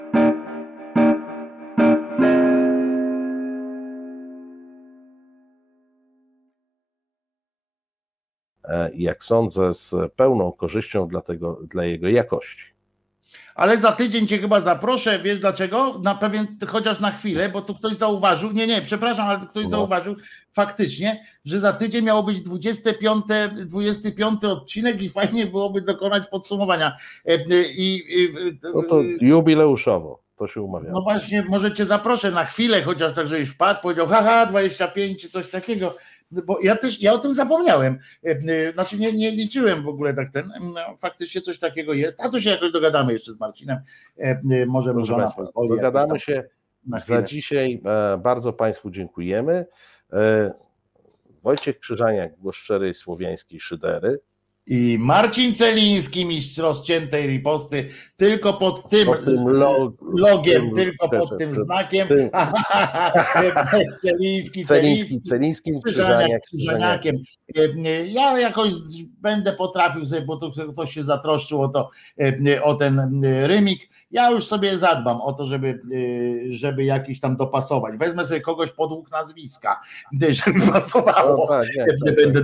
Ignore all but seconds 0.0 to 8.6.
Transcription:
0, 0, Header, 1, 2, 480
1, 0, Start_track
1, 0, Tempo, 822143
1, 1283, Time_signature, 4, 2, 24, 8
1, 4998, End_track
2, 0, Start_track
2, 0, Title_t, "Clean electric guitar"
2, 0, Program_c, 0, 27
2, 80, Note_on_c, 0, 58, 74
2, 85, Note_on_c, 0, 63, 74
2, 88, Note_on_c, 0, 67, 79
2, 91, Note_on_c, 0, 74, 76
2, 161, Note_off_c, 0, 58, 0
2, 164, Note_off_c, 0, 63, 0
2, 165, Note_off_c, 0, 67, 0
2, 167, Note_off_c, 0, 74, 0
2, 558, Note_on_c, 0, 58, 78
2, 562, Note_on_c, 0, 63, 74
2, 566, Note_on_c, 0, 67, 72
2, 570, Note_on_c, 0, 74, 73
2, 641, Note_off_c, 0, 58, 0
2, 643, Note_off_c, 0, 63, 0
2, 645, Note_off_c, 0, 67, 0
2, 646, Note_off_c, 0, 74, 0
2, 1037, Note_on_c, 0, 58, 75
2, 1043, Note_on_c, 0, 63, 81
2, 1046, Note_on_c, 0, 67, 88
2, 1050, Note_on_c, 0, 74, 88
2, 1120, Note_off_c, 0, 58, 0
2, 1123, Note_off_c, 0, 63, 0
2, 1125, Note_off_c, 0, 67, 0
2, 1126, Note_off_c, 0, 74, 0
2, 1276, Note_on_c, 0, 60, 67
2, 1285, Note_on_c, 0, 65, 68
2, 1295, Note_on_c, 0, 68, 81
2, 1305, Note_on_c, 0, 75, 82
2, 3779, Note_off_c, 0, 60, 0
2, 3789, Note_off_c, 0, 65, 0
2, 3799, Note_off_c, 0, 68, 0
2, 3808, Note_off_c, 0, 75, 0
2, 4998, End_track
0, 0, End_of_file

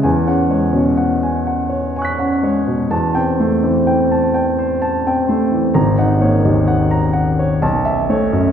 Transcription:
0, 0, Header, 1, 2, 480
1, 0, Start_track
1, 0, Tempo, 953895
1, 23, Time_signature, 3, 2, 24, 8
1, 2424, Tempo, 937500
1, 4322, End_track
2, 0, Start_track
2, 0, Title_t, "Grand piano"
2, 0, Program_c, 0, 0
2, 0, Control_c, 0, 64, 127
2, 16, Note_on_c, 0, 80, 49
2, 19, Note_on_c, 0, 40, 53
2, 32, Control_c, 0, 64, 0
2, 125, Control_c, 0, 64, 127
2, 136, Note_on_c, 0, 61, 35
2, 139, Note_on_c, 0, 78, 41
2, 210, Note_off_c, 0, 80, 0
2, 251, Note_on_c, 0, 56, 35
2, 254, Note_on_c, 0, 73, 35
2, 328, Note_off_c, 0, 61, 0
2, 330, Note_off_c, 0, 78, 0
2, 365, Note_on_c, 0, 61, 34
2, 368, Note_on_c, 0, 47, 33
2, 444, Note_off_c, 0, 56, 0
2, 446, Note_off_c, 0, 73, 0
2, 490, Note_on_c, 0, 78, 40
2, 561, Note_off_c, 0, 61, 0
2, 562, Note_off_c, 0, 47, 0
2, 619, Note_on_c, 0, 80, 38
2, 684, Note_off_c, 0, 78, 0
2, 739, Note_on_c, 0, 78, 39
2, 810, Note_off_c, 0, 80, 0
2, 852, Note_on_c, 0, 73, 37
2, 932, Note_off_c, 0, 78, 0
2, 987, Note_on_c, 0, 80, 43
2, 999, Note_on_c, 0, 85, 31
2, 1015, Note_on_c, 0, 90, 31
2, 1030, Note_on_c, 0, 95, 28
2, 1051, Note_off_c, 0, 73, 0
2, 1101, Note_on_c, 0, 61, 35
2, 1102, Note_on_c, 0, 78, 37
2, 1179, Note_off_c, 0, 80, 0
2, 1223, Note_on_c, 0, 56, 39
2, 1227, Note_on_c, 0, 73, 42
2, 1296, Note_off_c, 0, 61, 0
2, 1296, Note_off_c, 0, 78, 0
2, 1345, Note_on_c, 0, 47, 32
2, 1417, Note_off_c, 0, 56, 0
2, 1419, Note_off_c, 0, 73, 0
2, 1443, Note_off_c, 0, 40, 0
2, 1455, Note_off_c, 0, 85, 0
2, 1461, Note_on_c, 0, 40, 46
2, 1463, Note_off_c, 0, 90, 0
2, 1464, Note_on_c, 0, 81, 50
2, 1465, Note_off_c, 0, 47, 0
2, 1470, Note_off_c, 0, 95, 0
2, 1475, Control_c, 0, 64, 0
2, 1574, Control_c, 0, 64, 127
2, 1584, Note_on_c, 0, 79, 45
2, 1585, Note_on_c, 0, 60, 38
2, 1658, Note_off_c, 0, 81, 0
2, 1710, Note_on_c, 0, 57, 40
2, 1710, Note_on_c, 0, 72, 37
2, 1779, Note_off_c, 0, 60, 0
2, 1779, Note_off_c, 0, 79, 0
2, 1828, Note_on_c, 0, 60, 36
2, 1831, Note_on_c, 0, 52, 41
2, 1902, Note_off_c, 0, 57, 0
2, 1902, Note_off_c, 0, 72, 0
2, 1948, Note_on_c, 0, 79, 42
2, 2021, Note_off_c, 0, 60, 0
2, 2022, Note_off_c, 0, 52, 0
2, 2071, Note_on_c, 0, 81, 41
2, 2140, Note_off_c, 0, 79, 0
2, 2186, Note_on_c, 0, 79, 40
2, 2261, Note_off_c, 0, 81, 0
2, 2308, Note_on_c, 0, 72, 44
2, 2377, Note_off_c, 0, 79, 0
2, 2424, Note_on_c, 0, 81, 47
2, 2497, Note_off_c, 0, 72, 0
2, 2552, Note_on_c, 0, 60, 41
2, 2553, Note_on_c, 0, 79, 42
2, 2615, Note_off_c, 0, 81, 0
2, 2663, Note_on_c, 0, 72, 45
2, 2665, Note_on_c, 0, 57, 39
2, 2738, Note_off_c, 0, 60, 0
2, 2738, Note_off_c, 0, 79, 0
2, 2781, Note_on_c, 0, 52, 34
2, 2853, Note_off_c, 0, 72, 0
2, 2854, Note_off_c, 0, 57, 0
2, 2878, Note_off_c, 0, 40, 0
2, 2898, Note_on_c, 0, 82, 46
2, 2901, Note_off_c, 0, 52, 0
2, 2901, Note_on_c, 0, 32, 60
2, 2909, Control_c, 0, 64, 0
2, 2997, Control_c, 0, 64, 127
2, 3022, Note_on_c, 0, 78, 46
2, 3023, Note_on_c, 0, 63, 41
2, 3091, Note_off_c, 0, 82, 0
2, 3136, Note_on_c, 0, 58, 43
2, 3138, Note_on_c, 0, 73, 42
2, 3213, Note_off_c, 0, 78, 0
2, 3214, Note_off_c, 0, 63, 0
2, 3259, Note_on_c, 0, 63, 38
2, 3260, Note_on_c, 0, 39, 44
2, 3329, Note_off_c, 0, 58, 0
2, 3330, Note_off_c, 0, 73, 0
2, 3376, Note_on_c, 0, 78, 47
2, 3449, Note_off_c, 0, 63, 0
2, 3450, Note_off_c, 0, 39, 0
2, 3495, Note_on_c, 0, 82, 46
2, 3567, Note_off_c, 0, 78, 0
2, 3610, Note_on_c, 0, 78, 42
2, 3687, Note_off_c, 0, 82, 0
2, 3742, Note_on_c, 0, 73, 44
2, 3807, Note_off_c, 0, 78, 0
2, 3839, Note_off_c, 0, 32, 0
2, 3858, Note_on_c, 0, 35, 54
2, 3861, Note_on_c, 0, 81, 47
2, 3862, Note_off_c, 0, 73, 0
2, 3871, Control_c, 0, 64, 0
2, 3964, Control_c, 0, 64, 127
2, 3977, Note_on_c, 0, 76, 53
2, 4056, Note_off_c, 0, 81, 0
2, 4102, Note_on_c, 0, 57, 42
2, 4104, Note_on_c, 0, 73, 53
2, 4174, Note_off_c, 0, 76, 0
2, 4220, Note_on_c, 0, 42, 42
2, 4296, Note_off_c, 0, 57, 0
2, 4297, Note_off_c, 0, 73, 0
2, 4322, Note_off_c, 0, 35, 0
2, 4322, Note_off_c, 0, 42, 0
2, 4322, End_track
0, 0, End_of_file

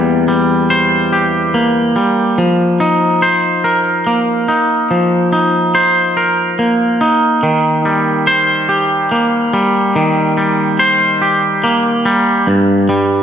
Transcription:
0, 0, Header, 1, 2, 480
1, 0, Start_track
1, 0, Tempo, 841515
1, 1358, Time_signature, 6, 3, 24, 8
1, 7546, End_track
2, 0, Start_track
2, 0, Title_t, "Clean electric guitar"
2, 0, Program_c, 0, 27
2, 0, Note_on_c, 0, 40, 62
2, 0, Note_on_c, 0, 55, 60
2, 0, Note_on_c, 0, 58, 57
2, 0, Note_on_c, 0, 67, 62
2, 0, Note_on_c, 0, 72, 66
2, 153, Note_off_c, 0, 55, 0
2, 160, Note_on_c, 0, 55, 57
2, 398, Note_off_c, 0, 72, 0
2, 400, Note_off_c, 0, 67, 0
2, 400, Note_on_c, 0, 72, 65
2, 642, Note_on_c, 0, 67, 54
2, 878, Note_off_c, 0, 58, 0
2, 880, Note_on_c, 0, 58, 54
2, 1111, Note_off_c, 0, 55, 0
2, 1117, Note_on_c, 0, 55, 57
2, 1120, Note_off_c, 0, 40, 0
2, 1358, Note_off_c, 0, 55, 0
2, 1358, Note_on_c, 0, 53, 61
2, 1361, Note_off_c, 0, 67, 0
2, 1598, Note_on_c, 0, 63, 58
2, 1836, Note_off_c, 0, 72, 0
2, 1838, Note_on_c, 0, 72, 67
2, 1855, Note_off_c, 0, 58, 0
2, 2078, Note_on_c, 0, 70, 59
2, 2319, Note_on_c, 0, 58, 57
2, 2555, Note_off_c, 0, 63, 0
2, 2558, Note_on_c, 0, 63, 57
2, 2559, Note_off_c, 0, 53, 0
2, 2799, Note_on_c, 0, 53, 59
2, 3035, Note_off_c, 0, 63, 0
2, 3037, Note_on_c, 0, 63, 60
2, 3276, Note_off_c, 0, 72, 0
2, 3278, Note_on_c, 0, 72, 72
2, 3295, Note_off_c, 0, 70, 0
2, 3518, Note_on_c, 0, 70, 61
2, 3756, Note_off_c, 0, 58, 0
2, 3758, Note_on_c, 0, 58, 63
2, 3996, Note_off_c, 0, 63, 0
2, 3998, Note_on_c, 0, 63, 64
2, 3999, Note_off_c, 0, 53, 0
2, 4238, Note_on_c, 0, 51, 68
2, 4477, Note_off_c, 0, 63, 0
2, 4479, Note_on_c, 0, 55, 58
2, 4716, Note_off_c, 0, 72, 0
2, 4718, Note_on_c, 0, 72, 74
2, 4735, Note_off_c, 0, 58, 0
2, 4735, Note_off_c, 0, 70, 0
2, 4956, Note_on_c, 0, 67, 62
2, 5199, Note_on_c, 0, 58, 61
2, 5436, Note_off_c, 0, 55, 0
2, 5437, Note_off_c, 0, 51, 0
2, 5439, Note_on_c, 0, 55, 67
2, 5679, Note_on_c, 0, 51, 69
2, 5909, Note_off_c, 0, 55, 0
2, 5916, Note_off_c, 0, 72, 0
2, 5916, Note_on_c, 0, 55, 60
2, 6155, Note_off_c, 0, 67, 0
2, 6157, Note_on_c, 0, 72, 79
2, 6396, Note_off_c, 0, 58, 0
2, 6397, Note_on_c, 0, 67, 66
2, 6637, Note_on_c, 0, 58, 63
2, 6869, Note_off_c, 0, 55, 0
2, 6875, Note_off_c, 0, 51, 0
2, 6876, Note_on_c, 0, 55, 70
2, 7114, Note_off_c, 0, 55, 0
2, 7114, Note_off_c, 0, 58, 0
2, 7114, Note_off_c, 0, 67, 0
2, 7114, Note_off_c, 0, 72, 0
2, 7114, Note_on_c, 0, 43, 73
2, 7353, Note_on_c, 0, 55, 71
2, 7546, Note_off_c, 0, 43, 0
2, 7546, Note_off_c, 0, 55, 0
2, 7546, End_track
0, 0, End_of_file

